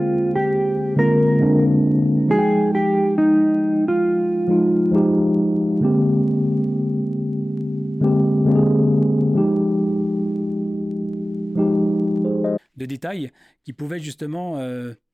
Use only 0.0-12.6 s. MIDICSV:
0, 0, Header, 1, 3, 480
1, 0, Start_track
1, 0, Tempo, 882353
1, 1246, Time_signature, 4, 2, 24, 8
1, 6844, End_track
2, 0, Start_track
2, 0, Title_t, "Clean electric guitar"
2, 0, Program_c, 0, 27
2, 0, Note_on_c, 0, 65, 76
2, 171, Note_off_c, 0, 65, 0
2, 193, Note_on_c, 0, 67, 72
2, 508, Note_off_c, 0, 67, 0
2, 537, Note_on_c, 0, 70, 74
2, 892, Note_off_c, 0, 70, 0
2, 1255, Note_on_c, 0, 68, 101
2, 1469, Note_off_c, 0, 68, 0
2, 1495, Note_on_c, 0, 67, 76
2, 1709, Note_off_c, 0, 67, 0
2, 1730, Note_on_c, 0, 63, 76
2, 2088, Note_off_c, 0, 63, 0
2, 2112, Note_on_c, 0, 65, 74
2, 3146, Note_off_c, 0, 65, 0
2, 6844, End_track
3, 0, Start_track
3, 0, Title_t, "Tine electric piano"
3, 0, Program_c, 1, 4
3, 0, Control_c, 1, 64, 127
3, 0, Note_on_c, 1, 50, 72
3, 0, Note_on_c, 1, 56, 77
3, 0, Note_on_c, 1, 58, 64
3, 0, Note_on_c, 1, 60, 69
3, 0, Note_on_c, 1, 68, 56
3, 0, Note_on_c, 1, 72, 63
3, 0, Note_on_c, 1, 79, 81
3, 57, Note_off_c, 1, 79, 0
3, 523, Note_off_c, 1, 50, 0
3, 523, Note_on_c, 1, 50, 78
3, 527, Note_off_c, 1, 56, 0
3, 527, Note_on_c, 1, 56, 70
3, 534, Note_off_c, 1, 58, 0
3, 534, Note_on_c, 1, 58, 72
3, 540, Note_off_c, 1, 60, 0
3, 540, Note_on_c, 1, 60, 69
3, 543, Note_on_c, 1, 65, 77
3, 716, Note_off_c, 1, 50, 0
3, 718, Note_off_c, 1, 56, 0
3, 721, Note_off_c, 1, 58, 0
3, 724, Note_off_c, 1, 60, 0
3, 726, Note_off_c, 1, 65, 0
3, 757, Note_on_c, 1, 50, 82
3, 763, Note_on_c, 1, 56, 70
3, 766, Note_on_c, 1, 58, 70
3, 773, Note_on_c, 1, 60, 75
3, 777, Note_on_c, 1, 62, 97
3, 1144, Note_off_c, 1, 50, 0
3, 1148, Note_off_c, 1, 56, 0
3, 1149, Note_off_c, 1, 58, 0
3, 1153, Note_off_c, 1, 60, 0
3, 1155, Note_off_c, 1, 62, 0
3, 1242, Note_on_c, 1, 53, 74
3, 1249, Note_on_c, 1, 56, 70
3, 1254, Control_c, 1, 64, 0
3, 1256, Note_on_c, 1, 63, 65
3, 1258, Note_off_c, 1, 72, 0
3, 1259, Note_off_c, 1, 68, 0
3, 1263, Note_on_c, 1, 66, 64
3, 1296, Note_off_c, 1, 66, 0
3, 1298, Note_on_c, 1, 79, 89
3, 1340, Control_c, 1, 64, 127
3, 1968, Note_off_c, 1, 53, 0
3, 1972, Note_off_c, 1, 56, 0
3, 1975, Note_off_c, 1, 63, 0
3, 1996, Note_off_c, 1, 79, 0
3, 2434, Note_on_c, 1, 53, 74
3, 2441, Note_on_c, 1, 56, 68
3, 2449, Note_on_c, 1, 63, 70
3, 2453, Note_on_c, 1, 65, 83
3, 2631, Note_off_c, 1, 53, 0
3, 2635, Note_off_c, 1, 56, 0
3, 2639, Note_off_c, 1, 63, 0
3, 2641, Note_off_c, 1, 65, 0
3, 2674, Note_on_c, 1, 53, 85
3, 2682, Note_on_c, 1, 56, 76
3, 2687, Note_on_c, 1, 63, 78
3, 2696, Note_on_c, 1, 67, 90
3, 3063, Note_off_c, 1, 53, 0
3, 3067, Note_off_c, 1, 56, 0
3, 3070, Note_off_c, 1, 63, 0
3, 3074, Note_off_c, 1, 67, 0
3, 3159, Note_on_c, 1, 50, 77
3, 3164, Note_on_c, 1, 56, 66
3, 3170, Note_on_c, 1, 58, 75
3, 3173, Control_c, 1, 64, 0
3, 3174, Note_on_c, 1, 60, 69
3, 3180, Note_on_c, 1, 67, 77
3, 3272, Control_c, 1, 64, 127
3, 3886, Note_off_c, 1, 50, 0
3, 3889, Note_off_c, 1, 56, 0
3, 3892, Note_off_c, 1, 58, 0
3, 3894, Note_off_c, 1, 60, 0
3, 3897, Note_off_c, 1, 67, 0
3, 4354, Note_on_c, 1, 50, 72
3, 4359, Note_on_c, 1, 56, 76
3, 4365, Note_on_c, 1, 58, 64
3, 4370, Note_on_c, 1, 60, 69
3, 4375, Note_on_c, 1, 67, 84
3, 4551, Note_off_c, 1, 50, 0
3, 4554, Note_off_c, 1, 56, 0
3, 4557, Note_off_c, 1, 58, 0
3, 4559, Note_off_c, 1, 60, 0
3, 4562, Note_off_c, 1, 67, 0
3, 4596, Note_on_c, 1, 50, 82
3, 4601, Note_on_c, 1, 56, 78
3, 4608, Note_on_c, 1, 58, 77
3, 4613, Note_on_c, 1, 60, 74
3, 4616, Note_on_c, 1, 67, 65
3, 4653, Note_off_c, 1, 67, 0
3, 4654, Note_on_c, 1, 68, 92
3, 4984, Note_off_c, 1, 50, 0
3, 4987, Note_off_c, 1, 56, 0
3, 4990, Note_off_c, 1, 58, 0
3, 4993, Note_off_c, 1, 60, 0
3, 5013, Note_off_c, 1, 68, 0
3, 5080, Note_on_c, 1, 53, 79
3, 5086, Note_on_c, 1, 56, 66
3, 5093, Control_c, 1, 64, 0
3, 5095, Note_on_c, 1, 63, 70
3, 5099, Note_on_c, 1, 67, 81
3, 5200, Control_c, 1, 64, 127
3, 5807, Note_off_c, 1, 53, 0
3, 5810, Note_off_c, 1, 56, 0
3, 5814, Note_off_c, 1, 63, 0
3, 5817, Note_off_c, 1, 67, 0
3, 6286, Note_on_c, 1, 53, 73
3, 6293, Note_on_c, 1, 56, 69
3, 6299, Note_on_c, 1, 63, 69
3, 6305, Note_on_c, 1, 67, 80
3, 6477, Note_off_c, 1, 53, 0
3, 6481, Note_off_c, 1, 56, 0
3, 6484, Note_off_c, 1, 63, 0
3, 6487, Note_off_c, 1, 67, 0
3, 6662, Note_on_c, 1, 72, 54
3, 6666, Note_on_c, 1, 68, 53
3, 6758, Note_off_c, 1, 72, 0
3, 6760, Note_off_c, 1, 68, 0
3, 6769, Note_on_c, 1, 75, 74
3, 6771, Note_on_c, 1, 72, 59
3, 6844, Note_off_c, 1, 72, 0
3, 6844, Note_off_c, 1, 75, 0
3, 6844, End_track
0, 0, End_of_file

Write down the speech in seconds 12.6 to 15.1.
de détails qui pouvaient justement euh,